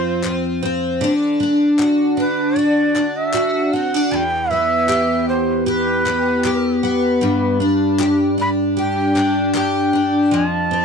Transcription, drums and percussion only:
0.24 clap
1.79 clap
2.96 clap
3.34 clap
4.89 clap
6.06 clap
6.44 clap
7.99 clap
9.17 clap
9.55 clap

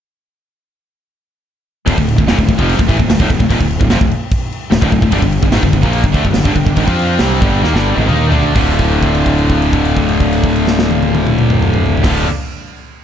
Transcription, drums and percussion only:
1.88 kick, crash
1.98 kick
2.08 crash
2.18 kick
2.28 snare, crash
2.39 kick
2.48 kick, crash
2.59 kick
2.69 crash
2.79 kick
2.89 kick, crash
2.99 kick
3.10 snare, crash
3.20 kick
3.30 kick, crash
3.40 kick
3.50 kick, crash
3.61 kick
3.71 crash
3.81 kick
3.90 snare, crash
4.01 kick
4.11 crash
4.31 kick, crash
4.52 crash
4.72 snare, crash
4.82 kick
4.92 kick, crash
5.02 kick
5.12 kick, crash
5.22 kick
5.32 crash
5.43 kick
5.52 snare, crash
5.63 kick
5.73 kick, crash
5.83 kick
5.93 crash
6.04 kick
6.14 kick, crash
6.25 kick
6.34 snare, crash
6.45 kick
6.55 kick, crash
6.66 kick
6.76 kick, crash
6.88 kick
6.99 crash
7.19 snare, crash
7.42 kick, crash
7.64 snare
7.76 snare
7.98 high tom
8.09 mid tom
8.32 floor tom
8.44 floor tom
8.56 kick, crash
8.79 kick, crash
8.91 crash
9.03 kick, crash
9.15 crash
9.26 kick, crash
9.38 crash
9.50 kick, crash
9.62 crash
9.73 kick, crash
9.85 crash
9.97 kick, crash
10.08 crash
10.20 kick, crash
10.33 crash
10.43 kick, crash
10.56 crash
10.67 snare
10.79 snare
10.91 high tom
11.03 high tom
11.15 high tom
11.27 mid tom
11.39 mid tom
11.50 mid tom
11.62 mid tom
11.74 mid tom
11.86 floor tom
11.97 floor tom
12.04 kick, snare, crash

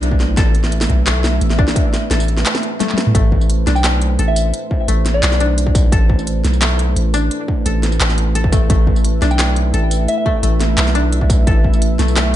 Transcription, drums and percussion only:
0.03 closed hi-hat
0.12 kick
0.20 snare
0.37 kick, snare, closed hi-hat
0.55 closed hi-hat
0.64 snare
0.72 closed hi-hat
0.81 snare, tambourine
0.89 kick, closed hi-hat
1.07 clap, snare, closed hi-hat
1.24 snare, tambourine
1.41 closed hi-hat
1.50 snare
1.59 kick
1.68 snare
1.76 kick, closed hi-hat
1.94 snare, closed hi-hat, tambourine
2.11 snare, closed hi-hat
2.20 tambourine
2.28 closed hi-hat
2.37 snare
2.46 clap, closed hi-hat
2.55 snare
2.63 closed hi-hat
2.80 snare, closed hi-hat, high tom
2.89 clap
2.94 high tom
2.98 snare, closed hi-hat
3.07 mid tom
3.15 kick, closed hi-hat
3.32 kick
3.41 tambourine
3.50 closed hi-hat
3.67 snare, closed hi-hat, tambourine
3.76 tambourine
3.84 clap, snare, closed hi-hat
4.02 closed hi-hat
4.19 closed hi-hat
4.36 closed hi-hat, tambourine
4.54 closed hi-hat
4.71 kick
4.88 closed hi-hat
5.06 snare, closed hi-hat
5.23 clap, closed hi-hat
5.32 snare
5.40 closed hi-hat
5.58 closed hi-hat
5.67 kick
5.75 kick, closed hi-hat, tambourine
5.92 kick, closed hi-hat
6.10 kick
6.19 tambourine
6.27 closed hi-hat
6.45 snare, closed hi-hat, tambourine
6.53 tambourine
6.62 clap, snare, closed hi-hat
6.79 closed hi-hat
6.96 closed hi-hat
7.14 closed hi-hat, tambourine
7.31 closed hi-hat
7.48 kick
7.66 closed hi-hat
7.83 snare, closed hi-hat
7.92 tambourine
8.01 clap, closed hi-hat
8.10 snare
8.18 closed hi-hat
8.35 closed hi-hat
8.44 kick
8.52 kick, closed hi-hat, tambourine
8.70 kick, closed hi-hat
8.87 kick
8.96 tambourine
9.04 closed hi-hat
9.22 snare, closed hi-hat, tambourine
9.31 tambourine
9.39 clap, snare, closed hi-hat
9.56 closed hi-hat
9.74 closed hi-hat
9.91 closed hi-hat, tambourine
10.08 closed hi-hat
10.26 kick
10.43 closed hi-hat
10.61 snare, closed hi-hat
10.78 clap, closed hi-hat
10.87 snare
10.95 closed hi-hat
11.12 closed hi-hat
11.21 kick
11.30 kick, closed hi-hat, tambourine
11.47 kick, closed hi-hat
11.64 kick
11.73 tambourine
11.82 closed hi-hat
11.99 snare, closed hi-hat, tambourine
12.08 tambourine
12.17 clap, snare, closed hi-hat

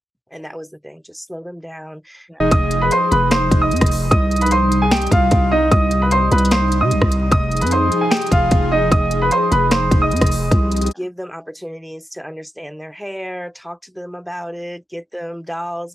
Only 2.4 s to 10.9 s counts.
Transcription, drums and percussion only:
2.51 kick, closed hi-hat
2.71 closed hi-hat
2.91 closed hi-hat
3.12 closed hi-hat
3.31 finger snap, cross-stick, snare, closed hi-hat
3.51 kick, closed hi-hat
3.71 closed hi-hat
3.76 closed hi-hat
3.81 kick, cross-stick, closed hi-hat
3.86 closed hi-hat
3.91 open hi-hat
4.11 kick, closed hi-hat
4.31 closed hi-hat
4.36 closed hi-hat
4.41 closed hi-hat
4.46 closed hi-hat
4.51 closed hi-hat
4.72 closed hi-hat
4.91 finger snap, snare, closed hi-hat
4.96 closed hi-hat
5.01 closed hi-hat
5.07 closed hi-hat
5.11 kick, closed hi-hat
5.31 kick, closed hi-hat
5.71 kick, closed hi-hat
5.91 closed hi-hat
6.11 closed hi-hat
6.32 closed hi-hat
6.38 closed hi-hat
6.45 closed hi-hat
6.51 finger snap, snare, closed hi-hat
6.72 closed hi-hat
6.91 closed hi-hat
7.01 kick, cross-stick
7.12 closed hi-hat
7.32 kick, closed hi-hat
7.52 closed hi-hat
7.57 closed hi-hat
7.61 closed hi-hat
7.67 closed hi-hat
7.71 closed hi-hat
7.92 closed hi-hat
8.11 finger snap, snare, closed hi-hat
8.16 closed hi-hat
8.21 closed hi-hat
8.27 closed hi-hat
8.31 kick, closed hi-hat
8.51 kick, closed hi-hat
8.91 kick, closed hi-hat
9.11 closed hi-hat
9.31 closed hi-hat
9.52 closed hi-hat
9.71 finger snap, cross-stick, snare, closed hi-hat
9.91 kick, closed hi-hat
10.11 closed hi-hat
10.16 closed hi-hat
10.21 kick, cross-stick, closed hi-hat
10.26 closed hi-hat
10.31 open hi-hat
10.51 kick, closed hi-hat
10.71 closed hi-hat
10.76 closed hi-hat
10.81 closed hi-hat
10.86 closed hi-hat

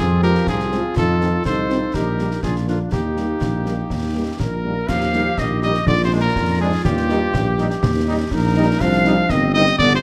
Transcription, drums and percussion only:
0.22 snare
0.35 snare
0.47 concert bass drum, snare
0.60 snare
0.72 snare
0.96 concert bass drum, snare, crash
1.21 snare
1.45 concert bass drum, snare
1.70 snare
1.94 concert bass drum, snare
2.19 snare
2.31 snare
2.43 concert bass drum, snare
2.56 snare
2.68 snare
2.92 concert bass drum, snare
3.17 snare
3.41 concert bass drum, snare
3.66 snare
3.90 concert bass drum, snare
4.40 concert bass drum, snare
4.89 concert bass drum, snare, crash
5.01 snare
5.13 snare
5.38 concert bass drum, snare
5.62 snare
5.74 snare
5.87 concert bass drum, snare
6.36 concert bass drum, snare
6.85 concert bass drum, snare
6.97 snare
7.09 snare
7.34 concert bass drum, snare
7.58 snare
7.70 snare
7.83 concert bass drum, snare
8.31 concert bass drum, snare
8.80 concert bass drum, snare, crash
8.93 snare
9.05 snare
9.30 concert bass drum, snare
9.54 snare
9.66 snare
9.79 concert bass drum, snare

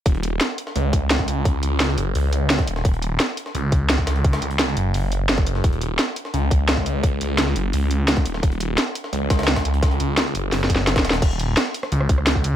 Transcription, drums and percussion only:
0.06 kick, closed hi-hat
0.15 closed hi-hat
0.23 closed hi-hat
0.41 snare, closed hi-hat
0.58 closed hi-hat
0.67 snare
0.76 closed hi-hat
0.93 kick, closed hi-hat
1.10 snare, closed hi-hat
1.19 kick
1.28 closed hi-hat
1.45 kick, closed hi-hat
1.63 closed hi-hat
1.80 snare, closed hi-hat
1.89 snare
1.98 closed hi-hat
2.15 closed hi-hat, open hi-hat
2.33 closed hi-hat
2.50 snare, closed hi-hat
2.59 kick, closed hi-hat
2.67 closed hi-hat
2.76 snare
2.85 kick, closed hi-hat
2.94 closed hi-hat
3.02 closed hi-hat
3.20 snare, closed hi-hat
3.37 closed hi-hat
3.46 snare
3.55 closed hi-hat
3.72 kick, closed hi-hat
3.90 snare, closed hi-hat
3.98 kick
4.07 snare, closed hi-hat
4.16 closed hi-hat
4.24 kick, closed hi-hat
4.33 snare, closed hi-hat
4.42 closed hi-hat
4.51 closed hi-hat
4.59 snare, closed hi-hat
4.68 snare
4.77 closed hi-hat
4.94 closed hi-hat, open hi-hat
5.12 closed hi-hat
5.29 snare, closed hi-hat
5.38 kick
5.47 closed hi-hat
5.55 snare
5.64 kick, closed hi-hat
5.73 closed hi-hat
5.81 closed hi-hat
5.99 snare, closed hi-hat
6.16 closed hi-hat
6.25 snare
6.34 closed hi-hat
6.51 kick, closed hi-hat
6.69 snare, closed hi-hat
6.77 kick
6.86 closed hi-hat
7.03 kick, closed hi-hat
7.21 closed hi-hat
7.38 snare, closed hi-hat
7.47 snare
7.56 closed hi-hat
7.73 closed hi-hat, open hi-hat
7.91 closed hi-hat
8.08 snare, closed hi-hat
8.17 kick, closed hi-hat
8.25 closed hi-hat
8.34 snare
8.43 kick, closed hi-hat
8.52 closed hi-hat
8.60 closed hi-hat
8.78 snare, closed hi-hat
8.95 closed hi-hat
9.04 snare
9.13 closed hi-hat
9.30 kick, snare, closed hi-hat
9.39 snare, closed hi-hat
9.43 snare, closed hi-hat
9.48 snare, closed hi-hat
9.56 kick, snare, closed hi-hat
9.65 closed hi-hat
9.74 closed hi-hat
9.83 kick, snare, closed hi-hat
9.91 closed hi-hat
10.00 closed hi-hat
10.17 snare, closed hi-hat
10.26 snare
10.35 closed hi-hat
10.52 snare, closed hi-hat, open hi-hat
10.64 snare
10.70 kick, closed hi-hat
10.76 snare
10.87 snare, closed hi-hat
10.96 kick, snare, closed hi-hat
10.99 snare
11.05 snare, closed hi-hat
11.10 snare
11.13 snare, closed hi-hat
11.22 kick, closed hi-hat, crash
11.31 closed hi-hat
11.40 closed hi-hat
11.57 snare, closed hi-hat
11.74 closed hi-hat
11.83 cross-stick, snare
11.92 closed hi-hat
12.01 cross-stick
12.09 kick, closed hi-hat
12.18 cross-stick
12.27 snare, closed hi-hat
12.35 kick
12.44 closed hi-hat

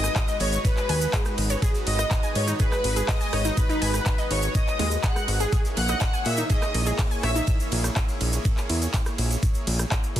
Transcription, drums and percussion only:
0.04 cross-stick, snare, closed hi-hat, shaker
0.16 kick, snare, clap, closed hi-hat, ride, shaker
0.28 snare, closed hi-hat, shaker
0.40 open hi-hat, ride
0.53 closed hi-hat, shaker
0.65 kick, closed hi-hat, ride, shaker
0.77 clap, shaker
0.89 open hi-hat, ride
1.01 closed hi-hat, shaker
1.13 kick, snare, clap, closed hi-hat, ride, shaker
1.25 cross-stick, snare, closed hi-hat, shaker
1.38 open hi-hat, ride
1.49 closed hi-hat, ride, shaker
1.62 kick, closed hi-hat, ride, shaker
1.74 snare, closed hi-hat, shaker
1.87 open hi-hat, ride
1.99 cross-stick, snare, closed hi-hat, shaker
2.11 kick, snare, clap, closed hi-hat, ride, shaker
2.23 closed hi-hat, shaker
2.35 open hi-hat, ride
2.48 closed hi-hat, shaker
2.60 kick, closed hi-hat, ride, shaker
2.72 cross-stick, clap, shaker
2.84 open hi-hat, ride
2.96 closed hi-hat, shaker
3.09 kick, snare, clap, closed hi-hat, open hi-hat, ride, shaker
3.20 closed hi-hat, shaker
3.33 cross-stick, snare, open hi-hat, ride
3.45 snare, closed hi-hat, shaker
3.57 kick, closed hi-hat, ride, shaker
3.70 closed hi-hat, shaker
3.82 open hi-hat, ride
3.94 cross-stick, snare, closed hi-hat, shaker
4.06 kick, snare, clap, closed hi-hat, ride, shaker
4.18 snare, closed hi-hat, shaker
4.31 open hi-hat, ride
4.42 closed hi-hat, shaker
4.55 kick, closed hi-hat, ride, shaker
4.67 clap, shaker
4.79 open hi-hat, ride
4.91 closed hi-hat, shaker
5.03 kick, snare, clap, closed hi-hat, ride, shaker
5.16 cross-stick, snare, closed hi-hat, shaker
5.28 open hi-hat, ride
5.40 closed hi-hat, ride, shaker
5.52 kick, closed hi-hat, ride, shaker
5.65 snare, closed hi-hat, shaker
5.77 open hi-hat, ride
5.89 cross-stick, snare, closed hi-hat, shaker
6.00 kick, snare, clap, closed hi-hat, ride, shaker
6.14 closed hi-hat, shaker
6.25 open hi-hat, ride
6.37 closed hi-hat, shaker
6.49 kick, closed hi-hat, ride, shaker
6.62 cross-stick, clap, shaker
6.74 open hi-hat, ride
6.86 closed hi-hat, shaker
6.99 kick, snare, clap, closed hi-hat, open hi-hat, ride, shaker
7.11 closed hi-hat, shaker
7.23 cross-stick, snare, open hi-hat, ride
7.36 snare, closed hi-hat, shaker
7.47 kick, closed hi-hat, ride, shaker
7.60 closed hi-hat, shaker
7.72 open hi-hat, ride
7.84 cross-stick, snare, closed hi-hat, shaker
7.96 kick, snare, clap, closed hi-hat, ride, shaker
8.08 snare, closed hi-hat, shaker
8.21 open hi-hat, ride
8.33 closed hi-hat, shaker
8.45 kick, closed hi-hat, ride, shaker
8.57 clap, shaker
8.69 open hi-hat, ride
8.82 closed hi-hat, shaker
8.93 kick, snare, clap, closed hi-hat, ride, shaker
9.06 cross-stick, snare, closed hi-hat, shaker
9.18 open hi-hat, ride
9.31 closed hi-hat, ride, shaker
9.43 kick, closed hi-hat, ride, shaker
9.54 closed hi-hat, shaker
9.67 open hi-hat, ride
9.79 cross-stick, closed hi-hat, shaker
9.92 kick, clap, closed hi-hat, ride, shaker
10.04 closed hi-hat, shaker
10.16 open hi-hat, ride

